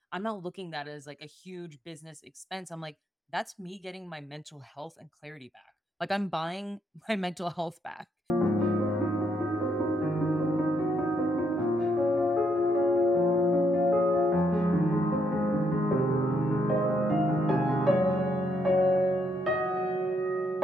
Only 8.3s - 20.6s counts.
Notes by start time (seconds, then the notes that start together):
Already playing: C#3 F3 A#3 C#4
8.41 G#2
8.61 D#4
8.80 C4
9.01 D#4
9.21 F#4
9.40 D#4
9.60 C4
9.80 D#4
10.01 D#3
10.21 D#4
10.39 C4
10.58 D#4
10.79 F#4
10.98 D#4
11.18 C4
11.38 D#4
11.58 A#2
11.77 F4
11.97 C#4
12.17 F4
12.36 G#4
12.56 F4
12.75 C#4
12.95 F4
13.14 F3
13.33 F4
13.53 C#4
13.73 F4
13.92 G#4
14.13 F4
14.32 F2
14.52 G#3
14.73 D#3
14.92 G#3
15.12 C4
15.32 G#3
15.52 D#3
15.71 G#3
15.91 C3
16.09 G#3
16.30 D#3
16.50 G#3
16.69 C4 D#5
16.89 G#3
17.10 D#3 F5
17.29 G#3
17.49 C3 G#5
17.69 G#3
17.87 F#2 C#3 G#3 F#4 C#5
18.65 F#4 C#5
19.46 F#4 D#5